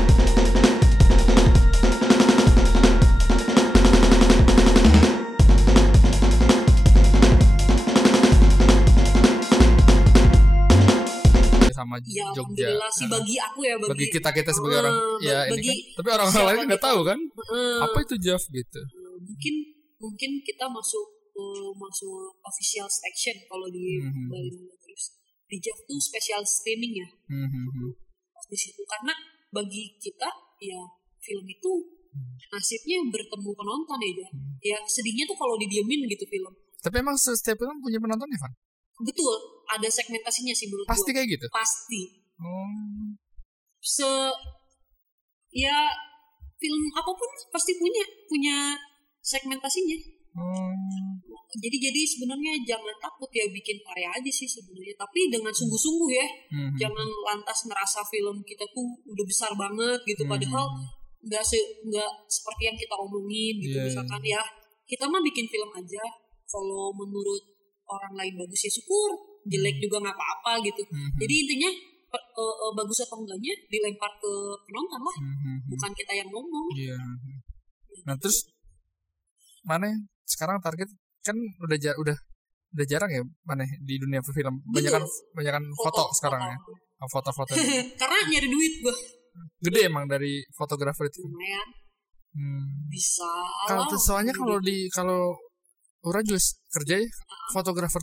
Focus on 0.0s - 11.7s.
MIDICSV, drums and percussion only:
0, 0, Header, 1, 2, 480
1, 0, Start_track
1, 0, Tempo, 365854
1, 1317, Time_signature, 4, 2, 24, 8
1, 15333, End_track
2, 0, Start_track
2, 0, Title_t, "Drums"
2, 115, Note_on_c, 9, 46, 68
2, 117, Note_on_c, 9, 36, 92
2, 242, Note_on_c, 9, 38, 38
2, 247, Note_off_c, 9, 46, 0
2, 248, Note_off_c, 9, 36, 0
2, 355, Note_on_c, 9, 46, 82
2, 373, Note_off_c, 9, 38, 0
2, 482, Note_on_c, 9, 38, 58
2, 486, Note_off_c, 9, 46, 0
2, 595, Note_on_c, 9, 46, 65
2, 613, Note_off_c, 9, 38, 0
2, 722, Note_on_c, 9, 38, 42
2, 726, Note_off_c, 9, 46, 0
2, 835, Note_off_c, 9, 38, 0
2, 835, Note_on_c, 9, 38, 111
2, 835, Note_on_c, 9, 46, 87
2, 967, Note_off_c, 9, 38, 0
2, 967, Note_off_c, 9, 46, 0
2, 1076, Note_on_c, 9, 46, 69
2, 1077, Note_on_c, 9, 36, 93
2, 1201, Note_on_c, 9, 42, 45
2, 1208, Note_off_c, 9, 36, 0
2, 1208, Note_off_c, 9, 46, 0
2, 1316, Note_on_c, 9, 46, 83
2, 1317, Note_on_c, 9, 36, 102
2, 1332, Note_off_c, 9, 42, 0
2, 1442, Note_on_c, 9, 38, 41
2, 1447, Note_off_c, 9, 46, 0
2, 1448, Note_off_c, 9, 36, 0
2, 1556, Note_on_c, 9, 46, 69
2, 1573, Note_off_c, 9, 38, 0
2, 1682, Note_on_c, 9, 38, 53
2, 1687, Note_off_c, 9, 46, 0
2, 1796, Note_off_c, 9, 38, 0
2, 1796, Note_on_c, 9, 38, 116
2, 1796, Note_on_c, 9, 46, 85
2, 1922, Note_on_c, 9, 36, 91
2, 1927, Note_off_c, 9, 38, 0
2, 1927, Note_off_c, 9, 46, 0
2, 2036, Note_on_c, 9, 46, 68
2, 2037, Note_off_c, 9, 36, 0
2, 2037, Note_on_c, 9, 36, 90
2, 2168, Note_off_c, 9, 36, 0
2, 2168, Note_off_c, 9, 46, 0
2, 2276, Note_on_c, 9, 46, 81
2, 2403, Note_on_c, 9, 38, 55
2, 2407, Note_off_c, 9, 46, 0
2, 2518, Note_on_c, 9, 46, 68
2, 2534, Note_off_c, 9, 38, 0
2, 2643, Note_on_c, 9, 38, 41
2, 2649, Note_off_c, 9, 46, 0
2, 2759, Note_off_c, 9, 38, 0
2, 2759, Note_on_c, 9, 38, 101
2, 2759, Note_on_c, 9, 46, 78
2, 2885, Note_off_c, 9, 38, 0
2, 2885, Note_off_c, 9, 46, 0
2, 2885, Note_on_c, 9, 38, 102
2, 2885, Note_on_c, 9, 46, 78
2, 3000, Note_off_c, 9, 38, 0
2, 3000, Note_off_c, 9, 46, 0
2, 3000, Note_on_c, 9, 38, 98
2, 3000, Note_on_c, 9, 46, 80
2, 3126, Note_off_c, 9, 38, 0
2, 3126, Note_off_c, 9, 46, 0
2, 3126, Note_on_c, 9, 38, 102
2, 3126, Note_on_c, 9, 46, 76
2, 3239, Note_on_c, 9, 36, 104
2, 3242, Note_off_c, 9, 46, 0
2, 3242, Note_on_c, 9, 46, 83
2, 3257, Note_off_c, 9, 38, 0
2, 3368, Note_on_c, 9, 38, 52
2, 3370, Note_off_c, 9, 36, 0
2, 3373, Note_off_c, 9, 46, 0
2, 3481, Note_on_c, 9, 46, 69
2, 3499, Note_off_c, 9, 38, 0
2, 3606, Note_on_c, 9, 38, 55
2, 3612, Note_off_c, 9, 46, 0
2, 3720, Note_off_c, 9, 38, 0
2, 3720, Note_on_c, 9, 38, 113
2, 3720, Note_on_c, 9, 46, 86
2, 3851, Note_off_c, 9, 38, 0
2, 3851, Note_off_c, 9, 46, 0
2, 3959, Note_on_c, 9, 36, 93
2, 3959, Note_on_c, 9, 46, 69
2, 4090, Note_off_c, 9, 36, 0
2, 4091, Note_off_c, 9, 46, 0
2, 4201, Note_on_c, 9, 46, 81
2, 4325, Note_on_c, 9, 38, 55
2, 4332, Note_off_c, 9, 46, 0
2, 4441, Note_on_c, 9, 46, 67
2, 4456, Note_off_c, 9, 38, 0
2, 4565, Note_on_c, 9, 38, 41
2, 4573, Note_off_c, 9, 46, 0
2, 4679, Note_off_c, 9, 38, 0
2, 4679, Note_on_c, 9, 38, 113
2, 4679, Note_on_c, 9, 46, 83
2, 4810, Note_off_c, 9, 38, 0
2, 4810, Note_off_c, 9, 46, 0
2, 4921, Note_on_c, 9, 38, 101
2, 4921, Note_on_c, 9, 46, 78
2, 5046, Note_off_c, 9, 38, 0
2, 5046, Note_off_c, 9, 46, 0
2, 5046, Note_on_c, 9, 38, 104
2, 5046, Note_on_c, 9, 46, 79
2, 5161, Note_off_c, 9, 38, 0
2, 5161, Note_off_c, 9, 46, 0
2, 5161, Note_on_c, 9, 38, 104
2, 5161, Note_on_c, 9, 46, 75
2, 5285, Note_off_c, 9, 38, 0
2, 5285, Note_off_c, 9, 46, 0
2, 5285, Note_on_c, 9, 38, 104
2, 5285, Note_on_c, 9, 46, 76
2, 5400, Note_off_c, 9, 38, 0
2, 5400, Note_off_c, 9, 46, 0
2, 5400, Note_on_c, 9, 38, 104
2, 5400, Note_on_c, 9, 46, 78
2, 5526, Note_off_c, 9, 38, 0
2, 5526, Note_off_c, 9, 46, 0
2, 5526, Note_on_c, 9, 38, 102
2, 5526, Note_on_c, 9, 46, 78
2, 5639, Note_off_c, 9, 38, 0
2, 5639, Note_off_c, 9, 46, 0
2, 5639, Note_on_c, 9, 38, 117
2, 5639, Note_on_c, 9, 46, 88
2, 5764, Note_on_c, 9, 36, 89
2, 5771, Note_off_c, 9, 38, 0
2, 5771, Note_off_c, 9, 46, 0
2, 5878, Note_on_c, 9, 38, 100
2, 5878, Note_on_c, 9, 46, 77
2, 5895, Note_off_c, 9, 36, 0
2, 6004, Note_off_c, 9, 38, 0
2, 6004, Note_off_c, 9, 46, 0
2, 6004, Note_on_c, 9, 38, 103
2, 6004, Note_on_c, 9, 46, 77
2, 6119, Note_off_c, 9, 38, 0
2, 6119, Note_off_c, 9, 46, 0
2, 6119, Note_on_c, 9, 38, 96
2, 6119, Note_on_c, 9, 46, 74
2, 6243, Note_off_c, 9, 38, 0
2, 6243, Note_off_c, 9, 46, 0
2, 6243, Note_on_c, 9, 38, 102
2, 6243, Note_on_c, 9, 46, 79
2, 6358, Note_off_c, 9, 38, 0
2, 6358, Note_off_c, 9, 46, 0
2, 6358, Note_on_c, 9, 38, 99
2, 6358, Note_on_c, 9, 46, 77
2, 6483, Note_off_c, 9, 38, 0
2, 6483, Note_off_c, 9, 46, 0
2, 6483, Note_on_c, 9, 38, 104
2, 6483, Note_on_c, 9, 46, 74
2, 6597, Note_off_c, 9, 38, 0
2, 6597, Note_off_c, 9, 46, 0
2, 6597, Note_on_c, 9, 38, 105
2, 6597, Note_on_c, 9, 46, 76
2, 6728, Note_off_c, 9, 38, 0
2, 6728, Note_off_c, 9, 46, 0
2, 7078, Note_on_c, 9, 36, 103
2, 7078, Note_on_c, 9, 46, 86
2, 7204, Note_on_c, 9, 38, 50
2, 7209, Note_off_c, 9, 46, 0
2, 7210, Note_off_c, 9, 36, 0
2, 7319, Note_on_c, 9, 46, 68
2, 7335, Note_off_c, 9, 38, 0
2, 7442, Note_on_c, 9, 38, 56
2, 7450, Note_off_c, 9, 46, 0
2, 7557, Note_off_c, 9, 38, 0
2, 7557, Note_on_c, 9, 38, 117
2, 7557, Note_on_c, 9, 46, 83
2, 7688, Note_off_c, 9, 38, 0
2, 7688, Note_off_c, 9, 46, 0
2, 7797, Note_on_c, 9, 46, 68
2, 7798, Note_on_c, 9, 36, 97
2, 7924, Note_on_c, 9, 38, 39
2, 7928, Note_off_c, 9, 46, 0
2, 7929, Note_off_c, 9, 36, 0
2, 8038, Note_on_c, 9, 46, 86
2, 8056, Note_off_c, 9, 38, 0
2, 8164, Note_on_c, 9, 38, 57
2, 8170, Note_off_c, 9, 46, 0
2, 8280, Note_on_c, 9, 46, 67
2, 8295, Note_off_c, 9, 38, 0
2, 8405, Note_on_c, 9, 38, 43
2, 8411, Note_off_c, 9, 46, 0
2, 8519, Note_off_c, 9, 38, 0
2, 8519, Note_on_c, 9, 38, 116
2, 8519, Note_on_c, 9, 46, 86
2, 8650, Note_off_c, 9, 38, 0
2, 8650, Note_off_c, 9, 46, 0
2, 8758, Note_on_c, 9, 36, 92
2, 8760, Note_on_c, 9, 46, 66
2, 8884, Note_on_c, 9, 42, 44
2, 8890, Note_off_c, 9, 36, 0
2, 8892, Note_off_c, 9, 46, 0
2, 8998, Note_on_c, 9, 36, 108
2, 8998, Note_on_c, 9, 46, 84
2, 9016, Note_off_c, 9, 42, 0
2, 9125, Note_on_c, 9, 38, 43
2, 9129, Note_off_c, 9, 36, 0
2, 9130, Note_off_c, 9, 46, 0
2, 9239, Note_on_c, 9, 46, 69
2, 9256, Note_off_c, 9, 38, 0
2, 9365, Note_on_c, 9, 38, 51
2, 9370, Note_off_c, 9, 46, 0
2, 9479, Note_off_c, 9, 38, 0
2, 9479, Note_on_c, 9, 38, 116
2, 9479, Note_on_c, 9, 46, 89
2, 9603, Note_on_c, 9, 36, 90
2, 9610, Note_off_c, 9, 38, 0
2, 9610, Note_off_c, 9, 46, 0
2, 9718, Note_off_c, 9, 36, 0
2, 9718, Note_on_c, 9, 36, 94
2, 9720, Note_on_c, 9, 46, 66
2, 9849, Note_off_c, 9, 36, 0
2, 9851, Note_off_c, 9, 46, 0
2, 9959, Note_on_c, 9, 46, 83
2, 10087, Note_on_c, 9, 38, 57
2, 10090, Note_off_c, 9, 46, 0
2, 10202, Note_on_c, 9, 46, 65
2, 10218, Note_off_c, 9, 38, 0
2, 10326, Note_on_c, 9, 38, 41
2, 10333, Note_off_c, 9, 46, 0
2, 10440, Note_off_c, 9, 38, 0
2, 10440, Note_on_c, 9, 38, 101
2, 10440, Note_on_c, 9, 46, 79
2, 10564, Note_off_c, 9, 38, 0
2, 10564, Note_off_c, 9, 46, 0
2, 10564, Note_on_c, 9, 38, 104
2, 10564, Note_on_c, 9, 46, 80
2, 10677, Note_off_c, 9, 38, 0
2, 10677, Note_off_c, 9, 46, 0
2, 10677, Note_on_c, 9, 38, 104
2, 10677, Note_on_c, 9, 46, 78
2, 10803, Note_off_c, 9, 38, 0
2, 10803, Note_off_c, 9, 46, 0
2, 10803, Note_on_c, 9, 38, 107
2, 10803, Note_on_c, 9, 46, 79
2, 10918, Note_off_c, 9, 46, 0
2, 10918, Note_on_c, 9, 36, 108
2, 10918, Note_on_c, 9, 46, 85
2, 10934, Note_off_c, 9, 38, 0
2, 11044, Note_on_c, 9, 38, 50
2, 11049, Note_off_c, 9, 36, 0
2, 11049, Note_off_c, 9, 46, 0
2, 11156, Note_on_c, 9, 46, 69
2, 11175, Note_off_c, 9, 38, 0
2, 11284, Note_on_c, 9, 38, 55
2, 11288, Note_off_c, 9, 46, 0
2, 11397, Note_off_c, 9, 38, 0
2, 11397, Note_on_c, 9, 38, 118
2, 11397, Note_on_c, 9, 46, 86
2, 11528, Note_off_c, 9, 38, 0
2, 11528, Note_off_c, 9, 46, 0
2, 11638, Note_on_c, 9, 36, 90
2, 11638, Note_on_c, 9, 46, 68
2, 11764, Note_on_c, 9, 38, 38
2, 11769, Note_off_c, 9, 36, 0
2, 11769, Note_off_c, 9, 46, 0
2, 11879, Note_on_c, 9, 46, 81
2, 11895, Note_off_c, 9, 38, 0
2, 12005, Note_on_c, 9, 38, 56
2, 12011, Note_off_c, 9, 46, 0
2, 12120, Note_off_c, 9, 38, 0
2, 12120, Note_on_c, 9, 38, 105
2, 12120, Note_on_c, 9, 46, 78
2, 12252, Note_off_c, 9, 38, 0
2, 12252, Note_off_c, 9, 46, 0
2, 12361, Note_on_c, 9, 46, 71
2, 12486, Note_off_c, 9, 46, 0
2, 12486, Note_on_c, 9, 38, 106
2, 12486, Note_on_c, 9, 46, 77
2, 12601, Note_off_c, 9, 38, 0
2, 12601, Note_off_c, 9, 46, 0
2, 12601, Note_on_c, 9, 38, 102
2, 12601, Note_on_c, 9, 46, 77
2, 12732, Note_off_c, 9, 38, 0
2, 12732, Note_off_c, 9, 46, 0
2, 12839, Note_on_c, 9, 36, 87
2, 12840, Note_on_c, 9, 46, 59
2, 12966, Note_off_c, 9, 46, 0
2, 12966, Note_on_c, 9, 38, 106
2, 12966, Note_on_c, 9, 46, 79
2, 12970, Note_off_c, 9, 36, 0
2, 13097, Note_off_c, 9, 38, 0
2, 13097, Note_off_c, 9, 46, 0
2, 13204, Note_on_c, 9, 36, 84
2, 13205, Note_on_c, 9, 46, 63
2, 13321, Note_off_c, 9, 46, 0
2, 13321, Note_on_c, 9, 38, 112
2, 13321, Note_on_c, 9, 46, 89
2, 13336, Note_off_c, 9, 36, 0
2, 13445, Note_on_c, 9, 36, 93
2, 13452, Note_off_c, 9, 38, 0
2, 13452, Note_off_c, 9, 46, 0
2, 13559, Note_off_c, 9, 36, 0
2, 13559, Note_on_c, 9, 36, 94
2, 13561, Note_on_c, 9, 46, 65
2, 13690, Note_off_c, 9, 36, 0
2, 13692, Note_off_c, 9, 46, 0
2, 14038, Note_on_c, 9, 38, 99
2, 14038, Note_on_c, 9, 46, 80
2, 14166, Note_off_c, 9, 38, 0
2, 14166, Note_on_c, 9, 38, 41
2, 14169, Note_off_c, 9, 46, 0
2, 14279, Note_off_c, 9, 38, 0
2, 14279, Note_on_c, 9, 38, 113
2, 14279, Note_on_c, 9, 46, 88
2, 14410, Note_off_c, 9, 38, 0
2, 14410, Note_off_c, 9, 46, 0
2, 14518, Note_on_c, 9, 46, 79
2, 14650, Note_off_c, 9, 46, 0
2, 14757, Note_on_c, 9, 46, 85
2, 14758, Note_on_c, 9, 36, 109
2, 14883, Note_on_c, 9, 38, 51
2, 14888, Note_off_c, 9, 46, 0
2, 14889, Note_off_c, 9, 36, 0
2, 14998, Note_on_c, 9, 46, 70
2, 15014, Note_off_c, 9, 38, 0
2, 15123, Note_on_c, 9, 38, 54
2, 15130, Note_off_c, 9, 46, 0
2, 15238, Note_off_c, 9, 38, 0
2, 15238, Note_on_c, 9, 38, 120
2, 15238, Note_on_c, 9, 46, 89
2, 15333, Note_off_c, 9, 38, 0
2, 15333, Note_off_c, 9, 46, 0
2, 15333, End_track
0, 0, End_of_file